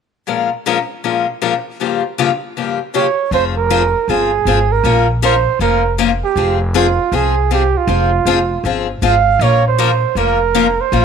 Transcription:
0.27 steel-string acoustic guitar A#2 F3 G#3 C#4 F4 A#4
0.66 steel-string acoustic guitar A#2 F3 G#3 C#4 F4 A#4
1.04 steel-string acoustic guitar A#2 F3 G#3 C#4 F4 A#4
1.42 steel-string acoustic guitar A#2 F3 G#3 C#4 F4 A#4
1.80 steel-string acoustic guitar G2 C#3 F3 A#3 F4 G4
2.18 steel-string acoustic guitar G2 C#3 F3 A#3 F4 G4
2.57 steel-string acoustic guitar G2 C#3 F3 A#3 F4 G4
2.94 steel-string acoustic guitar G2 C#3 F3 A#3 F4 G4, flugelhorn C#5
3.31 upright bass F1, steel-string acoustic guitar F3 C4 F4 G#4, flugelhorn C5
3.57 flugelhorn A#4
3.70 steel-string acoustic guitar F3 C4 F4 G#4
4.08 upright bass G1, steel-string acoustic guitar F3 C4 F4 G#4, flugelhorn G#4
4.45 upright bass G#1, steel-string acoustic guitar F3 C4 F4 G#4
4.72 flugelhorn A#4
4.84 upright bass A#1, steel-string acoustic guitar F3 A#3 C#4 F4 A#4
5.22 steel-string acoustic guitar F3 A#3 C#4 F4 A#4, flugelhorn C5
5.59 upright bass F1, steel-string acoustic guitar F3 A#3 C#4 F4 A#4, flugelhorn A#4
5.98 steel-string acoustic guitar F3 A#3 C#4 F4 A#4
6.24 flugelhorn G4
6.36 upright bass F1, steel-string acoustic guitar F3 C4 F4 G#4
6.74 steel-string acoustic guitar F3 C4 F4 G#4, flugelhorn F4
7.12 upright bass C2, steel-string acoustic guitar F3 C4 F4 G#4, flugelhorn G#4
7.51 steel-string acoustic guitar F3 C4 F4 G#4, flugelhorn G4
7.77 flugelhorn F4
7.87 upright bass F1, steel-string acoustic guitar F3 C4 F4 G#4
8.25 upright bass F1, steel-string acoustic guitar F3 C4 F4 G#4
8.64 upright bass G1, steel-string acoustic guitar F3 C4 F4 G#4
9.02 upright bass G#1, steel-string acoustic guitar F3 C4 F4 G#4, flugelhorn F5
9.39 upright bass A#1, steel-string acoustic guitar F3 A#3 C#4 F4 A#4, flugelhorn C#5
9.68 flugelhorn C5
9.78 steel-string acoustic guitar F3 A#3 C#4 F4 A#4
10.15 upright bass F1, steel-string acoustic guitar F3 A#3 C#4 F4 A#4, flugelhorn A#4
10.55 steel-string acoustic guitar F3 A#3 C#4 F4 A#4
10.81 flugelhorn C5
10.92 upright bass A#1, steel-string acoustic guitar F3 A#3 C#4 F4 A#4

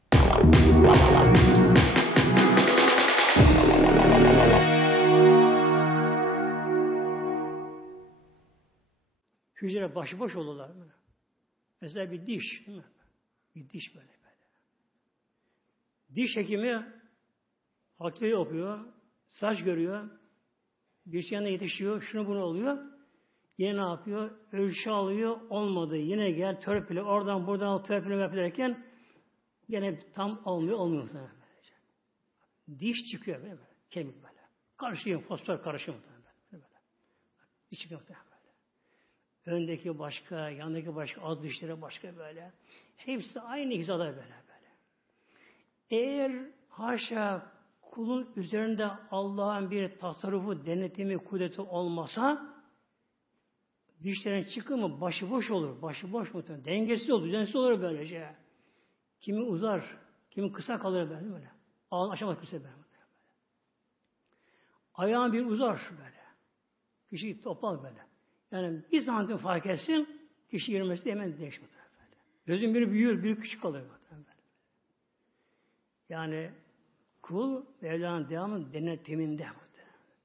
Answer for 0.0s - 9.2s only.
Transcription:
0.12 wobble bass D#1, supersaw synth D#3 A#3 F#4, kick, snare, closed hi-hat, riser
0.33 closed hi-hat
0.43 wobble bass D#2
0.53 kick, snare, closed hi-hat
0.84 wobble bass F#1
0.94 kick, snare, closed hi-hat
1.14 closed hi-hat
1.25 wobble bass A#1, closed hi-hat
1.35 kick, snare, closed hi-hat
1.55 closed hi-hat
1.76 supersaw synth E3 B3 G#4, kick, snare, closed hi-hat
1.96 snare, closed hi-hat
2.16 kick, snare, closed hi-hat
2.27 wobble bass B1
2.37 snare
2.57 kick, snare, closed hi-hat
2.68 wobble bass E1, snare
2.78 snare, closed hi-hat
2.88 snare, closed hi-hat
2.98 kick, snare, closed hi-hat
3.08 snare
3.18 snare, closed hi-hat
3.29 snare
3.39 wobble bass D#1, supersaw synth D#3 A#3 F#4, kick, crash

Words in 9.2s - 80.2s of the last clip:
hücre başıboş olurlar. Mesela bir diş. Bir diş böyle böyle. Diş hekimi hakleri okuyor, saç görüyor, bir yanına yetişiyor, şunu bunu oluyor. Yine ne yapıyor? Ölçü alıyor, olmadı. Yine gel törpüle, oradan buradan törpüle yapılırken yine tam olmuyor, olmuyor. Diş çıkıyor böyle, böyle. Kemik böyle. Karışıyor, fosfor karışıyor böyle. Diş çıkıyor böyle. Öndeki başka, yanındaki başka, az dişleri başka böyle. Hepsi aynı hizada böyle böyle. Eğer haşa kulun üzerinde Allah'ın bir tasarrufu, denetimi, kudreti olmasa dişlerin çıkımı başıboş olur. Başıboş mu? Dengesiz olur, düzensiz olur böylece. Kimi uzar, kimi kısa kalır böyle böyle. Ağın aşamaz kimse böyle. Ayağın bir uzar böyle. Kişi toplar böyle. Yani bir santim fark etsin, kişi yürümesi de hemen değişmez böyle. Gözün biri büyür, biri küçük kalır böyle. Yani kul Mevla'nın devamı denetiminde.